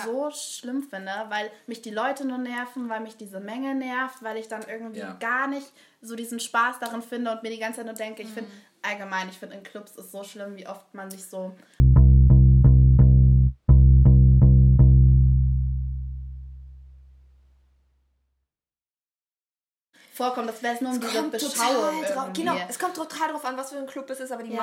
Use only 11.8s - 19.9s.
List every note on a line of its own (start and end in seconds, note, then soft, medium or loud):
11.80 11.92 C2 medium
11.96 12.26 C2 medium
12.30 12.60 C2 medium
12.64 12.95 C2 medium
12.99 13.45 C2 medium
13.69 14.01 C2 medium
14.05 14.38 C2 medium
14.42 14.75 C2 medium
14.79 18.42 C2 medium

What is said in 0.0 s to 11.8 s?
so schlimm finde, weil mich die Leute nur nerven, weil mich diese Menge nervt, weil ich dann irgendwie ja. gar nicht so diesen Spaß darin finde und mir die ganze Zeit nur denke, ich mhm. finde allgemein, ich finde in Clubs ist so schlimm, wie oft man sich so